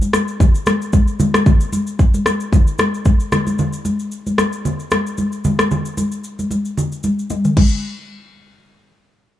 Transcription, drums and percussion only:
0.02 high conga, shaker
0.13 cross-stick, high conga, shaker
0.28 shaker
0.40 kick, low conga, shaker
0.55 shaker
0.66 cross-stick, high conga, shaker
0.82 shaker
0.93 kick, high conga, shaker
1.08 shaker
1.20 high conga, low conga, shaker
1.34 cross-stick, high conga, shaker
1.46 kick, low conga, shaker
1.61 shaker
1.73 high conga, shaker
1.87 shaker
1.99 kick, shaker
2.14 high conga, shaker
2.26 cross-stick, high conga, shaker
2.40 shaker
2.53 kick, low conga, shaker
2.67 shaker
2.79 cross-stick, high conga, shaker
2.94 shaker
3.05 kick, high conga, shaker
3.20 shaker
3.32 cross-stick, high conga, low conga, shaker
3.47 high conga, shaker
3.59 low conga, shaker
3.73 shaker
3.85 high conga, shaker
3.99 shaker
4.12 shaker
4.27 high conga, shaker
4.38 cross-stick, high conga, shaker
4.53 shaker
4.65 low conga, shaker
4.80 shaker
4.91 cross-stick, high conga, shaker
5.07 shaker
5.18 high conga, shaker
5.32 shaker
5.45 high conga, low conga, shaker
5.59 cross-stick, high conga, shaker
5.71 low conga, shaker
5.85 shaker
5.97 high conga, shaker
6.12 shaker
6.24 shaker
6.39 high conga, shaker
6.51 high conga, shaker
6.65 shaker
6.77 low conga, shaker
6.92 shaker
7.03 high conga, shaker
7.19 shaker
7.30 high tom, high conga, shaker
7.45 mid tom, shaker
7.57 kick, crash, high conga

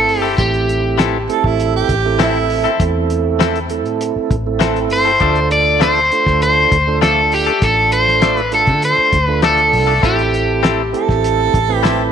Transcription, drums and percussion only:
0.09 open hi-hat
0.38 kick, closed hi-hat
0.54 closed hi-hat
0.69 closed hi-hat
0.99 snare, closed hi-hat
1.30 closed hi-hat
1.44 kick
1.60 closed hi-hat
1.89 kick, closed hi-hat
2.19 snare, closed hi-hat
2.50 open hi-hat
2.65 closed hi-hat
2.80 kick, closed hi-hat
3.10 closed hi-hat
3.40 snare, closed hi-hat
3.56 closed hi-hat
3.70 closed hi-hat
3.86 closed hi-hat
4.01 closed hi-hat
4.31 kick, closed hi-hat
4.60 snare, closed hi-hat
4.76 closed hi-hat
4.90 open hi-hat
5.20 kick, closed hi-hat
5.35 closed hi-hat
5.51 closed hi-hat
5.81 snare, closed hi-hat
6.12 closed hi-hat
6.27 kick, snare
6.42 closed hi-hat
6.72 kick, closed hi-hat
7.02 snare, closed hi-hat
7.32 open hi-hat
7.47 closed hi-hat
7.62 kick, closed hi-hat
7.92 closed hi-hat
8.08 snare
8.22 snare, closed hi-hat
8.37 closed hi-hat
8.52 closed hi-hat
8.67 kick, closed hi-hat
8.82 closed hi-hat
9.13 kick, closed hi-hat
9.42 snare, closed hi-hat
9.58 closed hi-hat
9.73 open hi-hat
10.03 kick, closed hi-hat
10.19 closed hi-hat
10.34 closed hi-hat
10.64 snare, closed hi-hat
10.94 closed hi-hat
11.09 kick, snare
11.24 closed hi-hat
11.54 kick, closed hi-hat
11.85 snare, closed hi-hat

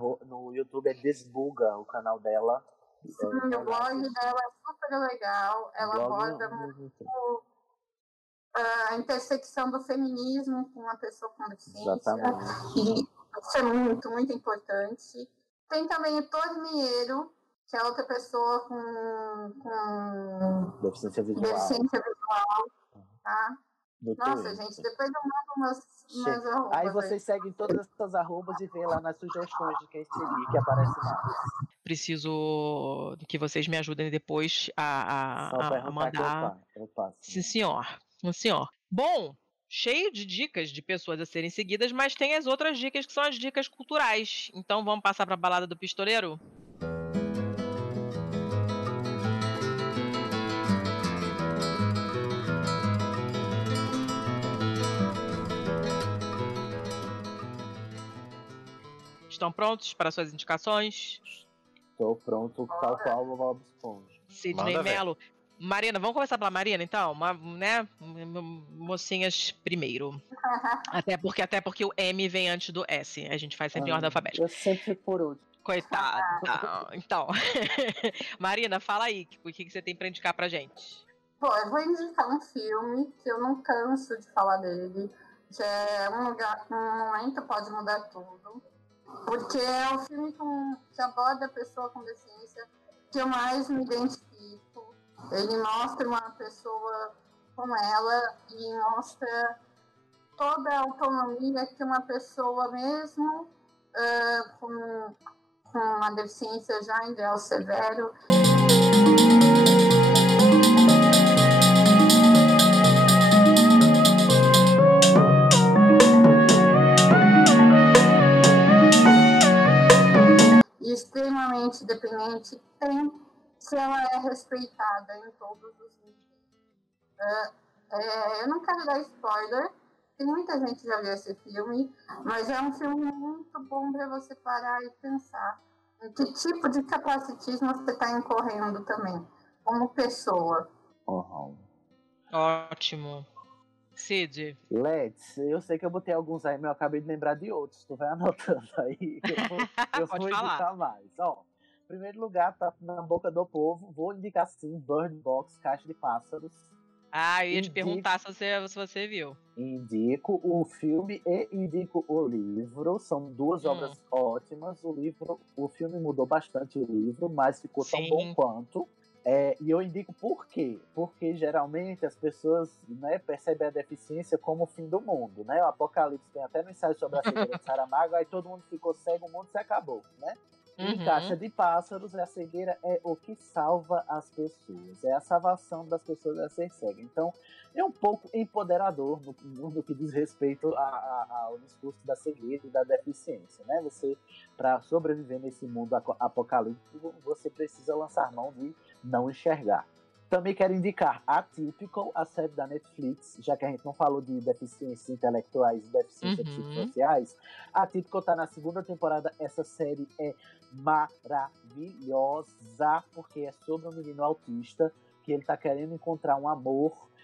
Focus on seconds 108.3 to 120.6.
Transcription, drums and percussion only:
108.32 tambourine
108.44 tambourine
108.58 tambourine
108.69 tambourine
108.82 tambourine
108.93 tambourine
109.06 tambourine
109.18 tambourine
109.30 tambourine
109.41 tambourine
109.55 tambourine
109.66 tambourine
109.79 tambourine
109.90 tambourine
110.03 tambourine
110.15 tambourine
110.29 tambourine
110.39 tambourine
110.52 tambourine
110.63 tambourine
110.77 tambourine
110.89 tambourine
111.02 tambourine
111.13 tambourine
111.26 tambourine
111.37 tambourine
111.51 tambourine
111.62 tambourine
111.75 tambourine
111.86 tambourine
111.99 tambourine
112.10 tambourine
112.24 tambourine
112.35 tambourine
112.48 tambourine
112.59 tambourine
112.73 tambourine
112.84 tambourine
112.96 tambourine
113.08 tambourine
113.21 tambourine
113.31 tambourine
113.45 tambourine
113.57 tambourine
113.70 tambourine
113.81 tambourine
113.94 tambourine
114.05 tambourine
114.18 tambourine
114.30 tambourine
114.43 tambourine
114.54 tambourine
114.67 tambourine
115.02 open hi-hat
115.16 mid tom
115.51 open hi-hat
116.00 cross-stick, open hi-hat
116.24 mid tom
116.49 open hi-hat, mid tom
116.98 open hi-hat
117.11 mid tom
117.46 open hi-hat
117.95 cross-stick, open hi-hat
118.44 open hi-hat, mid tom
118.92 open hi-hat
119.06 mid tom
119.41 open hi-hat
119.90 cross-stick, open hi-hat
120.14 mid tom
120.39 open hi-hat, mid tom

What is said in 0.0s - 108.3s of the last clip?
No YouTube é Desbuga, o canal dela. Sim, É, o blog dela é super legal. Ela aborda muito a intersecção do feminismo com a pessoa com deficiência. Exatamente. E isso é muito, muito importante. Tem também o Torneiro, que é outra pessoa com, com Deficiência visual. deficiência visual. Tá? No Nossa, Twitter. gente, depois eu mando umas, umas arrobas Aí vocês seguem todas essas arrobas e vê lá nas sugestões de quem seguir que aparece lá. Preciso que vocês me ajudem depois a, a- Só a- eu mandar. pa- eu passo. Sim, senhor. Sim, senhor. Bom, cheio de dicas de pessoas a serem seguidas, mas tem as outras dicas que são as dicas culturais. Então vamos passar para a balada do pistoleiro? Estão prontos para suas indicações? Tô pronto, tal qual o Bob Esponja. Sidney. Mello. Marina, vamos começar pela Marina, então? Uma, né? Mocinhas primeiro. Até porque, até porque o M vem antes do S. A gente faz sempre em Ah, ordem alfabética. Eu sempre por último. Coitada. Então, Marina, fala aí, o que, que você tem pra indicar pra gente? Bom, eu vou indicar um filme que eu não canso de falar dele, que é Um Lugar, Um Momento Pode Mudar Tudo, porque é o filme que aborda a pessoa com deficiência que eu mais me identifico. Ele mostra uma pessoa com ela e mostra toda a autonomia que uma pessoa mesmo ah, com, com uma deficiência já em grau severo